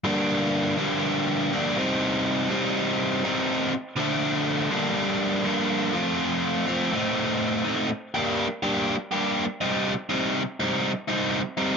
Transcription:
\new Staff \with { instrumentName = "Overdriven electric guitar" } { \time 4/4 \key g \minor \tempo 4 = 122 <g, d g bes d'>4. <g, d g bes d'>4. <g, d g bes d'>8 <c g c' ees'>8~ | <c g c' ees'>4 <c g c' ees'>4. <c g c' ees'>4 r8 | <d f a d'>4. <g, d g bes d'>4. <g, d g bes d'>4 | <f a c' f'>4. <f a c' f'>8 <a, a c' ees'>4. <a, a c' ees'>8 |
r8 <g bes d' g'>8 r8 <g bes d' g'>8 r8 <g bes d' g'>8 r8 <c g c' ees'>8 | r8 <c g c' ees'>8 r8 <c g c' ees'>8 r8 <c g c' ees'>8 r8 <c g c' ees'>8 | }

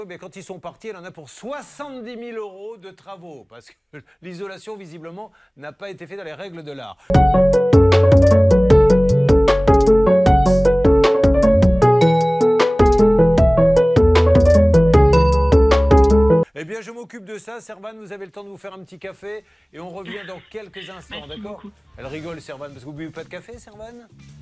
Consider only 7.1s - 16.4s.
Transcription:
<<
  \new Staff \with { instrumentName = "Synth bell" } { \time 4/4 \key fis \minor \tempo 4 = 154 r1 | r1 | r1 | r8 gis''2.~ gis''8 |
r1 | r8 b''2.~ b''8 | }
  \new Staff \with { instrumentName = "Grand piano" } { \time 4/4 \key fis \minor fis''8 cis''8 b'8 a'8. cis''8 d''16 cis''8 b'8 | a'8 b'4 a'8 r8 gis'8 a'8 cis''8 | fis''8 cis''8 b'8 a'8. cis''8 d''16 cis''4 | gis'8 b'4 a'8 r8 gis'8 a'8 b'8 |
e''8 cis''8 b'8 a'8. cis''8 d''16 cis''8 b'8 | gis'8 b'4 a'8 r8 gis'8 a'8 b'8 | }
  \new Staff \with { instrumentName = "Synth pluck" } { \time 4/4 \key fis \minor <cis fis a cis' cis''>8 fis4 cis'8 cis''8 cis'8 a8 fis8 | cis8 fis4 cis'8 cis''8 cis'8 a8 fis8 | cis8 fis4 cis'8 cis''8 cis'8 a8 fis8 | b,8 e4 b8 b'8 b8 gis8 e8 |
b,8 e4 b8 b'8 b8 gis8 e8 | cis8 e4 cis'8 cis''8 cis'8 gis8 e8 | }
  \new Staff \with { instrumentName = "808-style bass" } { \clef bass \time 4/4 \key fis \minor fis,,8 e,,16 fis,,16 r8 fis,4 fis,4 a,,8 | fis,,4 cis8 fis,,4 fis,,4 r8 | fis,,4. fis,,8 r8 fis,,8. fis,16 e,,8 | r2 r8 e,,4. |
e,,8 d,,16 e,,16 r8 e,4 e,4 gis,,8 | cis,4. cis,4 cis,4 r8 | }
  \new DrumStaff \with { instrumentName = "Drums" } \drummode { \time 4/4 <hh bd>4 hh8 <hh bd>8 <hc hh sn>8 <hh bd>32 hh32 hh32 hh32 hh8 hh8 | <hh bd>8 hh8 hh8 <hh bd>8 \tuplet 3/2 { <hc hh sn>16 r16 r16 <hh bd>16 hh16 hh16 } hh4 | <hh bd>8 hho8 hh8 <hh bd>8 <hc hh sn>8 <hh bd>8 hh8 <hh bd>8 | hh8 hh8 hh8 hh8 \tuplet 3/2 { <hc hh sn>16 r16 r16 <hh bd>16 hh16 hh16 } hh4 |
<hh bd>4 hh8 <hh bd>8 <hc hh sn>8 <hh bd>32 hh32 hh32 hh32 hh8 hh8 | <hh bd>8 hh8 hh8 <hh bd>8 \tuplet 3/2 { <hc hh sn>16 r16 r16 <hh bd>16 hh16 hh16 } hh4 | }
>>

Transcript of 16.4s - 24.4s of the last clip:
Eh bien, je m'occupe de ça. Servane, vous avez le temps de vous faire un petit café. Et on revient dans quelques instants, d'accord Elle rigole, Servane, parce que vous buvez pas de café, Servane